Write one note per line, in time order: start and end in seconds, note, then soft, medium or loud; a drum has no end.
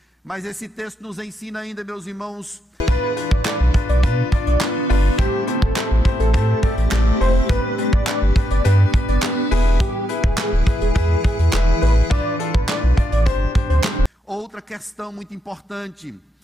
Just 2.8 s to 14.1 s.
2.88 2.98 B1 loud
2.88 5.16 B3 medium
2.88 5.16 D4 medium
2.88 3.11 D4 loud
2.88 5.16 F4 loud
2.88 3.12 F4 medium
2.88 3.12 B4 loud
2.88 kick loud
2.88 closed hi-hat medium
3.16 3.40 D4 medium
3.16 3.40 F4 medium
3.16 3.40 B4 medium
3.16 closed hi-hat medium
3.31 3.41 A1 medium
3.31 3.43 D5 medium
3.31 kick loud
3.45 3.69 D4 medium
3.45 3.69 F4 medium
3.45 3.69 B4 medium
3.45 3.58 D5 medium
3.45 snare medium
3.45 clap loud
3.45 closed hi-hat medium
3.60 3.70 B1 medium
3.74 3.98 D4 medium
3.74 3.98 F4 medium
3.74 3.98 B4 medium
3.74 kick medium
3.74 closed hi-hat medium
3.89 4.05 B1 medium
3.89 4.01 D5 medium
3.89 closed hi-hat medium
4.03 4.23 B2 loud
4.03 4.27 D4 loud
4.03 4.27 F4 medium
4.03 4.27 B4 loud
4.03 4.16 B4 loud
4.03 kick medium
4.03 closed hi-hat medium
4.32 4.55 D4 medium
4.32 4.56 F4 medium
4.32 4.56 D5 medium
4.32 kick loud
4.32 closed hi-hat medium
4.47 4.57 B1 medium
4.47 4.59 D5 medium
4.47 closed hi-hat medium
4.60 4.84 D4 medium
4.60 4.85 F4 medium
4.60 4.85 B4 medium
4.60 snare loud
4.60 clap medium
4.60 clap loud
4.60 closed hi-hat medium
4.89 5.10 G1 loud
4.89 5.13 D4 medium
4.89 5.13 F4 medium
4.89 5.13 B4 loud
4.89 open hi-hat medium
5.18 5.29 A1 loud
5.18 5.42 A3 loud
5.18 7.47 A3 medium
5.18 5.42 C4 medium
5.18 7.47 C4 medium
5.18 5.42 E4 medium
5.18 5.43 G4 loud
5.18 5.42 G4 medium
5.18 9.47 G4 medium
5.18 5.42 C5 loud
5.18 kick loud
5.18 closed hi-hat medium
5.47 5.71 A3 medium
5.47 5.71 C4 medium
5.47 5.71 E4 medium
5.47 5.71 G4 medium
5.47 5.71 C5 medium
5.47 closed hi-hat medium
5.62 5.72 G1 medium
5.62 5.74 A4 medium
5.62 kick loud
5.76 6.00 A3 medium
5.76 6.00 C4 medium
5.76 6.00 E4 medium
5.76 6.00 G4 medium
5.76 5.89 A4 medium
5.76 6.00 C5 medium
5.76 snare medium
5.76 clap loud
5.76 closed hi-hat medium
5.91 6.01 A1 medium
6.04 6.28 A3 medium
6.04 6.28 C4 medium
6.04 6.28 E4 medium
6.04 6.28 G4 medium
6.04 6.29 C5 medium
6.04 kick medium
6.04 closed hi-hat medium
6.19 6.36 A1 loud
6.19 6.32 A4 medium
6.19 closed hi-hat medium
6.33 6.54 A2 loud
6.33 6.57 A3 loud
6.33 6.57 C4 medium
6.33 6.57 E4 medium
6.33 6.57 G4 medium
6.33 6.58 A4 medium
6.33 6.57 C5 loud
6.33 kick medium
6.33 closed hi-hat medium
6.62 6.86 A3 medium
6.62 6.86 C4 medium
6.62 6.86 E4 medium
6.62 6.86 G4 medium
6.62 6.75 A4 medium
6.62 6.86 D5 medium
6.62 kick loud
6.62 closed hi-hat medium
6.77 6.87 A1 loud
6.77 closed hi-hat medium
6.91 7.12 A1 loud
6.91 7.15 A3 medium
6.91 7.15 C4 medium
6.91 7.15 E4 medium
6.91 7.15 G4 medium
6.91 7.15 D5 loud
6.91 snare loud
6.91 clap medium
6.91 clap loud
6.91 closed hi-hat medium
7.20 7.40 F1 medium
7.20 7.44 A3 medium
7.20 7.44 C4 medium
7.20 7.44 E4 medium
7.20 7.44 G4 medium
7.20 7.33 C5 medium
7.20 7.44 C5 medium
7.20 open hi-hat medium
7.49 7.59 G1 loud
7.49 9.49 B3 medium
7.49 7.73 D4 medium
7.49 9.49 D4 medium
7.49 7.73 G4 medium
7.49 7.74 B4 loud
7.49 7.73 B4 loud
7.49 kick loud
7.49 closed hi-hat medium
7.78 8.02 D4 medium
7.78 8.02 G4 medium
7.78 8.02 B4 medium
7.78 closed hi-hat medium
7.93 8.03 A1 medium
7.93 8.05 D5 medium
7.93 kick loud
8.07 8.30 D4 medium
8.07 8.30 G4 medium
8.07 8.31 B4 medium
8.07 8.19 D5 medium
8.07 snare medium
8.07 clap loud
8.07 closed hi-hat medium
8.22 8.31 G1 medium
8.36 8.59 D4 medium
8.36 8.59 G4 medium
8.36 8.59 B4 medium
8.36 kick medium
8.36 closed hi-hat medium
8.50 8.60 G1 loud
8.50 8.63 D5 medium
8.50 closed hi-hat medium
8.64 8.85 G2 loud
8.64 8.88 D4 loud
8.64 8.88 G4 medium
8.64 8.77 B4 medium
8.64 8.88 B4 loud
8.64 closed hi-hat medium
8.93 9.17 D4 medium
8.93 9.17 G4 medium
8.93 9.17 B4 medium
8.93 kick loud
8.93 closed hi-hat medium
9.08 9.18 G1 loud
9.08 9.20 D5 medium
9.08 closed hi-hat medium
9.22 9.46 D4 medium
9.22 9.46 G4 medium
9.22 9.46 B4 medium
9.22 snare medium
9.22 clap medium
9.22 clap loud
9.22 closed hi-hat medium
9.51 9.81 E1 loud
9.51 12.08 E3 medium
9.51 9.98 E4 medium
9.51 12.08 E4 medium
9.51 9.98 G#4 medium
9.51 12.08 G#4 medium
9.51 12.08 B4 medium
9.51 9.98 B4 loud
9.51 open hi-hat medium
9.80 10.04 G4 loud
9.80 kick loud
9.80 closed hi-hat medium
10.09 10.32 E4 medium
10.09 10.32 G#4 medium
10.09 10.33 B4 medium
10.09 closed hi-hat medium
10.24 10.33 E1 loud
10.24 10.36 G#4 medium
10.24 kick loud
10.37 10.61 E4 medium
10.37 10.61 G#4 medium
10.37 10.50 G#4 medium
10.37 10.61 B4 medium
10.37 snare medium
10.37 clap loud
10.37 closed hi-hat medium
10.52 10.62 D1 loud
10.66 10.90 E4 medium
10.66 10.90 G#4 medium
10.66 10.90 B4 medium
10.66 kick medium
10.66 closed hi-hat medium
10.81 10.91 E1 medium
10.81 10.93 G#4 medium
10.81 closed hi-hat medium
10.95 11.15 E2 loud
10.95 11.19 E4 loud
10.95 11.19 G#4 medium
10.95 11.20 G#4 medium
10.95 11.19 B4 loud
10.95 kick medium
10.95 closed hi-hat medium
11.24 11.48 E4 medium
11.24 11.48 G#4 medium
11.24 11.36 G#4 medium
11.24 11.48 B4 medium
11.24 kick loud
11.24 closed hi-hat medium
11.39 11.49 E2 loud
11.39 closed hi-hat medium
11.52 11.73 E1 loud
11.52 11.76 E4 medium
11.52 11.76 G#4 medium
11.52 11.77 B4 loud
11.52 snare medium
11.52 clap medium
11.52 clap loud
11.52 closed hi-hat medium
11.81 12.02 A1 medium
11.81 12.05 E4 medium
11.81 12.05 G#4 medium
11.81 12.05 B4 medium
11.81 11.94 B4 medium
11.81 open hi-hat medium
12.10 12.21 B1 loud
12.10 12.34 D4 loud
12.10 12.34 F4 medium
12.10 12.34 B4 loud
12.10 12.35 D5 loud
12.10 kick loud
12.10 closed hi-hat medium
12.39 12.63 D4 medium
12.39 12.63 F4 medium
12.39 12.63 A4 medium
12.39 closed hi-hat medium
12.54 12.64 A1 medium
12.54 12.66 B4 medium
12.54 kick loud
12.68 12.92 D4 medium
12.68 12.92 F4 medium
12.68 12.92 B4 medium
12.68 12.81 D5 medium
12.68 snare medium
12.68 clap loud
12.68 closed hi-hat medium
12.83 12.93 B1 medium
12.97 13.21 D4 medium
12.97 13.21 F4 medium
12.97 13.21 D5 medium
12.97 kick medium
12.97 closed hi-hat medium
13.12 13.28 A1 loud
13.12 13.24 D5 medium
13.12 closed hi-hat medium
13.26 13.46 G1 loud
13.26 13.49 D4 loud
13.26 13.50 G4 medium
13.26 13.38 C5 loud
13.26 13.50 C5 loud
13.26 kick medium
13.26 closed hi-hat medium
13.54 13.78 D4 medium
13.54 13.78 G4 medium
13.54 13.79 C5 medium
13.54 kick loud
13.54 closed hi-hat medium
13.69 13.79 D2 loud
13.69 13.82 C5 medium
13.69 closed hi-hat medium
13.84 14.06 D4 medium
13.84 14.06 G4 medium
13.84 14.06 C5 medium
13.84 snare loud
13.84 clap medium
13.84 clap loud
13.84 closed hi-hat medium
13.98 14.06 D1 medium